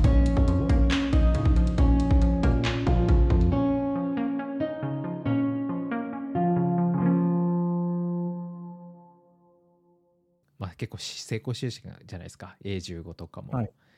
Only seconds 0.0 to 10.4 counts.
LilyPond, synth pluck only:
\new Staff \with { instrumentName = "Synth pluck" } { \clef bass \time 4/4 \key bes \minor \tempo 4 = 138 bes,4 f8 bes8 des'4 des8 f8 | bes,4 f8 bes8 des'4 des8 f8 | bes,4 f8 bes8 des'4 des8 f8 | bes,4 f8 bes8 des'4 des8 f8 |
<des f bes des'>1~ | <des f bes des'>1 | }